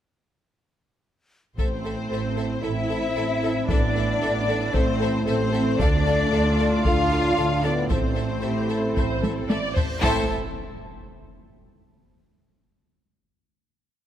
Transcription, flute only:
1.57 2.65 C5 soft
2.63 3.69 E5 medium
3.69 4.75 D5 medium
4.74 5.26 C5 medium
5.27 5.81 C5 medium
5.79 6.84 D5 medium
6.84 7.65 F5 medium
7.64 7.89 D5 medium
7.90 9.46 C5 medium
10.03 10.32 A5 medium

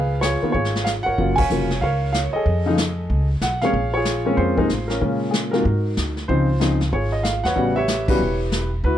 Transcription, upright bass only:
0.00 0.39 C#2 medium
0.43 muted upright bass stroke soft
0.54 1.03 G#1 medium
1.06 1.17 G#1 medium
1.18 1.48 F#1 medium
1.50 1.80 F1 medium
1.82 2.30 C#2 medium
2.34 muted upright bass stroke soft
2.46 3.06 F2 medium
3.10 3.39 C#2 medium
3.41 3.71 B1 medium
3.74 4.34 A#1 medium
4.37 4.67 F2 medium
4.69 4.99 A1 medium
5.01 5.62 A#2 medium
5.65 5.95 G#2 medium
5.97 6.27 D2 medium
6.29 6.89 C#2 medium
6.93 7.41 G#1 medium
7.45 7.56 E2 medium
7.56 8.17 A1 medium
8.20 8.80 E1 medium
8.84 8.97 D2 medium

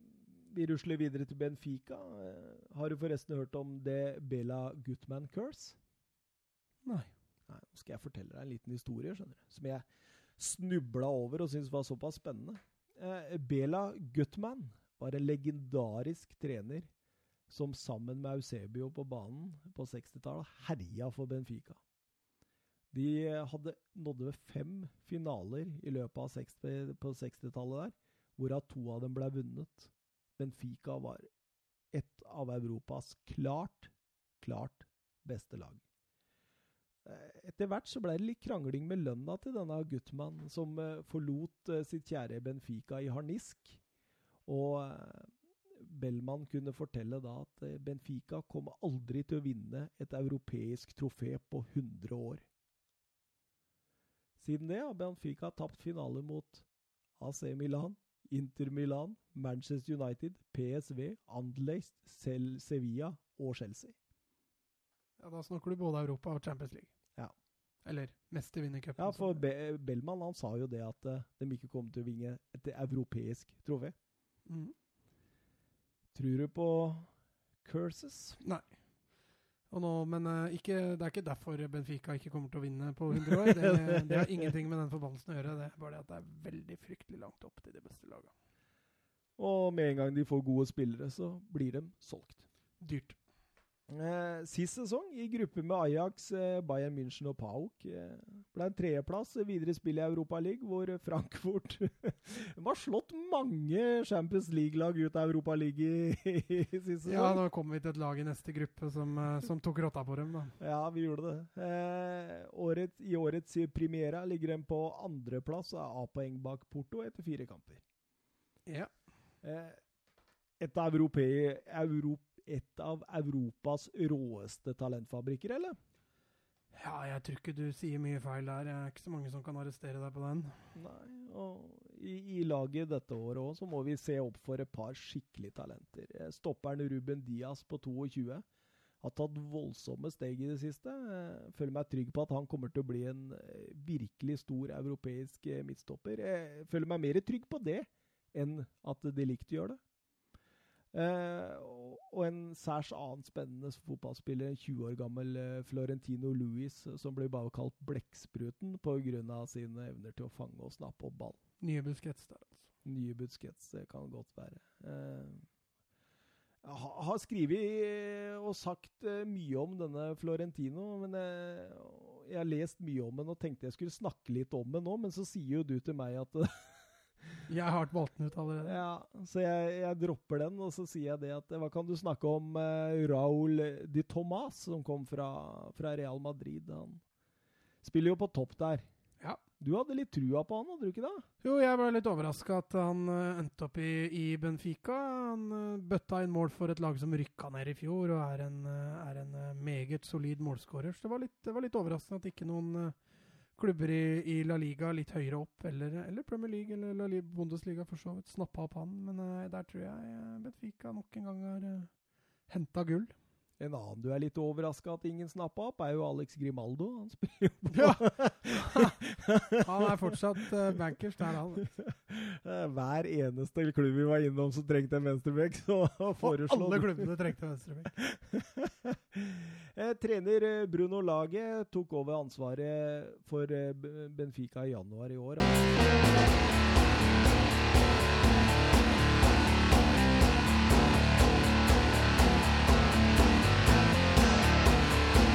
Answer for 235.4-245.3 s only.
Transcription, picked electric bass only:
235.40 235.74 C2 loud
235.79 236.02 D#2 loud
236.03 236.26 A1 medium
236.27 236.45 D1 medium
236.52 236.70 D1 medium
236.76 236.95 D1 medium
237.02 237.20 D1 medium
237.25 237.44 D1 medium
237.51 237.69 D1 medium
237.75 237.93 D1 loud
238.00 238.18 D1 medium
238.24 238.42 D1 loud
238.47 238.66 D1 loud
238.73 238.92 D1 medium
238.98 239.17 D1 medium
239.23 239.41 D1 medium
239.47 239.66 D1 medium
239.72 239.90 D1 medium
239.96 240.15 C2 medium
240.21 240.40 D1 loud
240.47 240.65 D1 medium
240.70 240.89 D1 loud
240.95 241.14 D1 medium
241.20 241.38 D1 loud
241.45 241.63 D1 loud
241.69 241.88 D1 loud
241.93 242.12 D1 medium
242.19 242.37 D1 loud
242.45 242.63 D1 medium
242.69 242.87 D1 medium
242.94 243.12 D1 medium
243.18 243.36 D1 loud
243.44 243.61 G1 medium
243.68 243.86 A1 medium
243.93 244.11 F1 medium
244.17 244.35 D1 loud
244.43 244.60 D1 medium
244.66 244.84 D1 medium
244.91 245.09 D1 medium
245.15 245.33 D1 loud

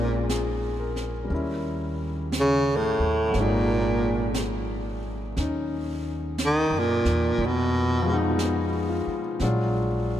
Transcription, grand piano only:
0.00 1.32 G#3 soft
0.00 1.32 C4 soft
0.00 1.29 C#4 soft
0.00 1.33 F4 soft
0.30 1.10 G#4 soft
0.79 1.26 A#4 soft
1.24 3.31 G3 soft
1.24 3.32 A#4 soft
1.30 3.34 C#4 soft
1.34 3.36 E4 soft
3.30 7.37 F#3 soft
3.30 7.39 A#3 soft
3.37 7.41 G#3 soft
3.37 5.38 D#4 soft
5.38 7.40 C#4 soft
5.38 7.41 D#4 soft
8.02 9.39 F3 medium
8.02 9.41 G#3 medium
8.10 9.43 B3 soft
8.10 9.45 D#4 medium
8.40 9.20 G#4 soft
8.89 9.42 F4 soft
9.42 10.20 F#3 medium
9.42 10.20 G#3 soft
9.42 10.20 D4 soft
9.42 10.20 F4 medium

